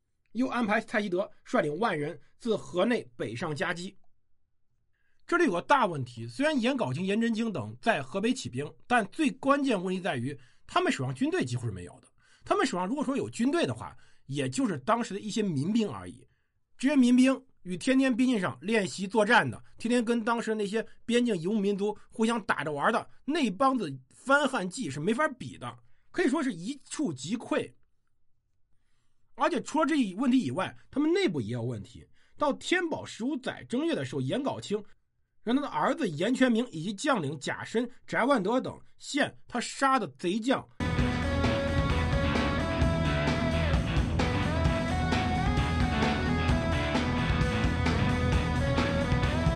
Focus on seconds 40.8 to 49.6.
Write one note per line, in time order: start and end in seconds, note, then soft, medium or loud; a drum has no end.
40.80 41.02 B3 medium
40.85 40.98 E1 medium
40.85 40.96 E2 medium
40.85 40.97 B2 medium
40.97 41.09 E1 medium
40.97 41.09 E2 medium
40.97 41.09 B2 loud
40.97 kick loud
40.97 open hi-hat medium
41.03 41.24 B3 medium
41.10 41.22 E1 medium
41.10 41.21 E2 medium
41.10 41.21 B2 medium
41.10 snare soft
41.22 41.33 E1 medium
41.22 41.34 E2 medium
41.22 41.33 B2 medium
41.22 41.68 C#4 medium
41.22 open hi-hat medium
41.34 41.44 E1 medium
41.34 41.45 E2 medium
41.34 41.43 B2 medium
41.44 41.55 A1 medium
41.44 41.55 A2 loud
41.44 41.56 E3 loud
41.44 snare loud
41.44 open hi-hat medium
41.55 41.66 E1 medium
41.55 41.66 E2 medium
41.55 41.67 B2 medium
41.67 41.77 E1 medium
41.67 41.78 E2 medium
41.67 41.79 B2 medium
41.67 41.91 C#4 medium
41.67 open hi-hat medium
41.78 41.89 E1 medium
41.78 41.89 E2 medium
41.78 41.90 B2 medium
41.78 kick medium
41.90 42.01 E1 loud
41.90 42.01 E2 medium
41.90 42.01 B2 loud
41.90 42.12 B3 medium
41.90 kick medium
41.90 open hi-hat medium
42.02 42.12 E1 medium
42.02 42.11 E2 medium
42.02 42.12 B2 medium
42.12 42.24 E1 medium
42.12 42.25 E2 medium
42.12 42.24 B2 medium
42.12 42.33 C#4 medium
42.12 kick medium
42.12 open hi-hat soft
42.24 42.46 D2 medium
42.24 42.47 D3 medium
42.24 42.47 A3 loud
42.24 42.48 D4 loud
42.34 42.59 C#4 medium
42.34 snare loud
42.34 open hi-hat medium
42.48 42.59 E1 medium
42.48 42.59 E2 medium
42.48 42.59 B2 medium
42.58 42.70 E1 medium
42.58 42.69 E2 medium
42.58 42.71 B2 medium
42.58 42.80 E4 medium
42.58 open hi-hat medium
42.71 42.81 E1 medium
42.71 42.81 E2 medium
42.71 42.82 B2 loud
42.81 42.93 E1 medium
42.81 42.93 E2 medium
42.81 42.93 B2 medium
42.81 43.69 E4 medium
42.81 kick loud
42.81 open hi-hat medium
42.93 43.04 E1 medium
42.93 43.05 E2 medium
42.93 43.05 B2 medium
43.05 43.27 D2 medium
43.05 43.27 D3 medium
43.05 43.28 A3 medium
43.05 43.29 D4 loud
43.05 open hi-hat medium
43.27 43.39 E1 medium
43.27 43.40 E2 medium
43.27 43.40 B2 medium
43.27 snare loud
43.27 open hi-hat medium
43.39 43.50 E1 medium
43.39 43.51 E2 medium
43.39 43.52 B2 medium
43.51 43.73 E1 medium
43.51 43.74 E2 medium
43.51 43.75 B2 medium
43.51 43.75 E3 loud
43.51 open hi-hat medium
43.73 muted overdriven electric guitar stroke medium
43.73 kick loud
43.73 open hi-hat medium
43.86 43.96 A1 medium
43.86 43.97 A2 medium
43.86 43.98 E3 medium
43.96 44.07 E1 medium
43.96 44.09 E2 medium
43.96 44.09 B2 medium
43.96 kick medium
43.96 open hi-hat medium
44.08 44.19 E1 medium
44.08 44.21 E2 medium
44.08 44.21 B2 medium
44.19 44.31 E1 medium
44.19 44.33 E2 medium
44.19 44.33 B2 medium
44.19 44.44 B3 medium
44.19 snare loud
44.19 open hi-hat medium
44.31 44.42 G1 medium
44.31 44.43 G2 medium
44.31 44.44 D3 loud
44.42 44.54 E1 medium
44.42 44.55 E2 medium
44.42 44.56 B2 medium
44.42 44.91 E4 medium
44.42 open hi-hat medium
44.54 44.64 E1 medium
44.54 44.66 E2 medium
44.54 44.67 B2 medium
44.64 44.76 E1 medium
44.64 44.77 E2 medium
44.64 kick loud
44.64 open hi-hat medium
44.68 44.78 B2 loud
44.78 44.88 E1 medium
44.78 44.89 E2 medium
44.78 44.89 B2 medium
44.88 45.00 E1 medium
44.88 44.99 E2 medium
44.88 44.99 B2 medium
44.88 45.37 F#4 loud
44.88 open hi-hat medium
45.00 45.12 E1 medium
45.00 45.12 E2 medium
45.00 45.12 B2 medium
45.12 45.23 A1 medium
45.12 45.23 A2 medium
45.12 45.23 E3 loud
45.12 snare loud
45.12 open hi-hat medium
45.23 45.35 E1 medium
45.23 45.32 E2 medium
45.23 45.33 B2 medium
45.34 45.45 E1 medium
45.34 45.46 E2 medium
45.34 45.46 B2 medium
45.34 open hi-hat medium
45.38 45.83 G#4 loud
45.46 45.57 E1 medium
45.46 45.56 E2 medium
45.46 45.56 B2 medium
45.46 kick medium
45.57 45.68 E1 medium
45.57 45.68 E2 medium
45.57 45.68 B2 loud
45.57 kick medium
45.57 open hi-hat medium
45.69 45.79 E1 medium
45.69 45.80 E2 medium
45.69 45.80 B2 medium
45.80 45.91 E1 medium
45.80 45.92 E2 medium
45.80 45.91 B2 medium
45.80 46.03 F#4 loud
45.80 kick medium
45.80 open hi-hat medium
45.91 46.13 D2 medium
45.91 46.14 D3 medium
45.91 46.15 A3 medium
45.91 46.15 D4 loud
46.02 46.28 F#4 medium
46.02 snare loud
46.02 open hi-hat medium
46.15 46.26 E1 medium
46.15 46.25 E2 medium
46.15 46.25 B2 medium
46.25 46.37 E1 medium
46.25 46.37 E2 medium
46.25 46.38 B2 medium
46.25 46.51 G#4 loud
46.25 open hi-hat medium
46.37 46.48 E1 medium
46.37 46.49 E2 medium
46.37 46.49 B2 medium
46.48 46.60 E1 medium
46.48 46.60 E2 medium
46.48 46.61 B2 medium
46.48 46.73 E4 loud
46.48 kick loud
46.48 open hi-hat medium
46.61 46.72 E1 medium
46.61 46.72 E2 medium
46.61 46.72 B2 medium
46.71 46.94 D2 medium
46.71 46.95 D3 medium
46.71 46.95 A3 medium
46.71 46.95 D4 medium
46.71 46.97 E4 medium
46.71 open hi-hat medium
46.95 47.06 E1 medium
46.95 47.05 E2 medium
46.95 47.05 B2 medium
46.95 snare loud
46.95 open hi-hat medium
46.99 47.89 B3 medium
47.06 47.18 E1 medium
47.06 47.15 E2 medium
47.06 47.16 B2 medium
47.16 47.40 E1 medium
47.16 47.39 E2 medium
47.16 47.40 B2 medium
47.16 47.41 E3 medium
47.16 open hi-hat medium
47.30 kick medium
47.40 muted overdriven electric guitar stroke medium
47.40 muted picked electric bass stroke soft
47.40 kick medium
47.40 open hi-hat medium
47.52 47.63 A1 medium
47.52 47.63 A2 medium
47.52 47.64 E3 medium
47.64 47.75 E1 medium
47.64 47.75 E2 medium
47.64 47.75 B2 medium
47.64 kick medium
47.64 open hi-hat medium
47.75 47.86 E1 medium
47.75 47.86 E2 medium
47.75 47.85 B2 medium
47.86 47.97 E1 medium
47.86 47.98 E2 medium
47.86 47.98 B2 medium
47.86 snare loud
47.86 open hi-hat medium
47.90 48.33 B3 medium
47.98 48.09 G1 medium
47.98 48.09 G2 medium
47.98 48.09 D3 loud
48.09 48.20 E1 medium
48.09 48.20 E2 medium
48.09 48.19 B2 medium
48.09 open hi-hat medium
48.20 48.31 E1 medium
48.20 48.31 E2 medium
48.20 48.32 B2 medium
48.32 48.43 E1 medium
48.32 48.42 E2 loud
48.32 48.42 B2 loud
48.32 48.57 B3 loud
48.32 kick loud
48.32 open hi-hat medium
48.43 48.54 E1 medium
48.43 48.53 E2 medium
48.43 48.54 B2 medium
48.54 48.65 E1 medium
48.54 48.65 E2 medium
48.54 48.66 B2 medium
48.54 open hi-hat medium
48.61 49.04 C#4 medium
48.66 48.77 E1 medium
48.66 48.78 E2 medium
48.66 48.76 B2 medium
48.76 48.88 A1 medium
48.76 48.88 A2 loud
48.76 48.89 E3 loud
48.76 snare loud
48.76 open hi-hat medium
48.88 49.00 E1 medium
48.88 48.98 E2 medium
48.88 48.98 B2 medium
49.00 49.11 E1 medium
49.00 49.10 E2 medium
49.00 49.11 B2 medium
49.00 open hi-hat medium
49.04 49.26 B3 medium
49.11 49.23 E1 medium
49.11 49.21 E2 medium
49.11 49.22 B2 medium
49.11 kick medium
49.22 49.34 E1 loud
49.22 49.32 E2 medium
49.22 49.33 B2 loud
49.22 kick medium
49.22 open hi-hat medium
49.28 49.55 E4 medium
49.33 49.45 E1 medium
49.33 49.42 E2 medium
49.33 49.43 B2 medium
49.44 49.55 E1 medium
49.44 49.55 E2 medium
49.44 49.55 B2 medium
49.44 kick medium
49.44 open hi-hat medium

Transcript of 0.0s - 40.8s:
又安排蔡希德率领万人自河内北上夹击。这里有个大问题，虽然严杲卿、颜真卿等在河北起兵，但最关键问题在于。他们手上军队几乎是没有的。他们手上如果说有军队的话，也就是当时的一些民兵而已。这些民兵与天天边境上练习作战的，天天跟当时那些边境游牧民族互相打着玩的那帮子翻汉骑是没法比的，可以说是一触即溃。而且除了这一问题以外，他们内部也有问题。到天宝十五载正月的时候，严杲卿。让他的儿子严全明以及将领贾深、翟万德等献他杀的贼将